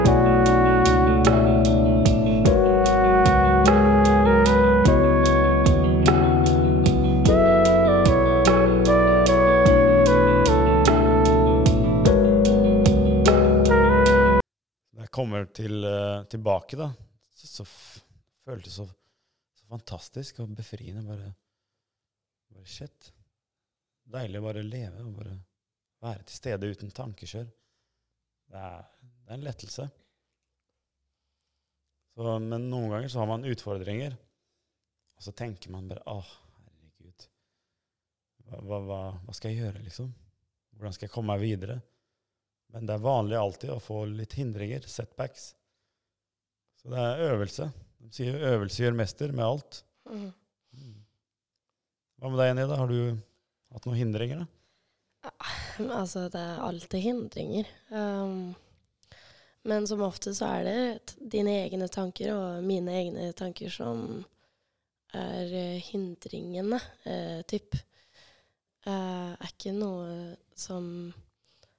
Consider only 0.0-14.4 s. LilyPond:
<<
  \new Staff \with { instrumentName = "Flugelhorn" } { \time 6/8 \key b \dorian \tempo 4. = 50 fis'2 r4 | fis'4. gis'8. ais'16 b'8 | cis''4. r4. | e''8. d''16 cis''8 cis''8 d''8 cis''8~ |
cis''8 b'8 a'8 a'4 r8 | r2 ais'16 b'8. | }
  \new Staff \with { instrumentName = "Tine electric piano" } { \time 6/8 \key b \dorian <b, a e' cis'' d''>4 r8 <b, a e' cis'' d'' e''>4 r8 | <gis fis' ais' b' cis''>4 r8 <gis fis' ais' b' cis''>4 r8 | <cis b e' fis' dis''>4 r8 <cis b e' fis' fis''>4 r8 | <fis e' gis' a' b'>4 r8 <fis e' gis' a' b'>4 r8 |
<b, a d' e' cis''>4 r8 <b, a d' e' e''>4 r8 | <gis fis' ais' b' cis''>4 r8 <gis fis' gis' b' dis''>4 r8 | }
  \new Staff \with { instrumentName = "Clean electric guitar" } { \clef bass \time 6/8 \key b \dorian b,16 a16 d'16 a16 d'16 a16 b,16 a16 d'16 a16 d'16 a16 | gis,16 fis16 b16 fis16 b16 fis16 gis,16 fis16 b16 fis16 b16 fis16 | cis16 fis16 b16 fis16 b16 fis16 cis16 fis16 b16 fis16 b16 fis16 | fis16 b16 e'16 b16 e'16 b16 fis16 b16 e'16 b16 e'16 b16 |
b,16 e16 a16 e16 a16 e16 b,16 e16 a16 e16 a16 e16 | gis,16 fis16 b16 fis16 b16 fis16 gis,16 fis16 b16 fis16 b16 fis16 | }
  \new Staff \with { instrumentName = "Fingered electric bass" } { \clef bass \time 6/8 \key b \dorian b,,4 cis,4. a,,8 | gis,,4 cis,2 | cis,4 dis,4. cis,8 | fis,,4 b,,2 |
b,,4 cis,4. a,,8 | gis,,4 cis,2 | }
  \new DrumStaff \with { instrumentName = "Drums" } \drummode { \time 6/8 <hh bd>8 hh8 hh8 <hh ss>8 hh8 <hh bd>8 | <hh bd>8 hh8 <hh bd>8 <hh ss>8 hh8 hh8 | <hh bd>8 hh8 <hh bd>8 <hh ss>8 hh8 <hh bd>8 | <hh bd>8 hh8 <hh bd>8 <hh ss>8 hh8 hh8 |
<hh bd>8 hh8 hh8 <hh ss>8 hh8 <hh bd>8 | <hh bd>8 hh8 <hh bd>8 <hh ss>8 hh8 hh8 | }
>>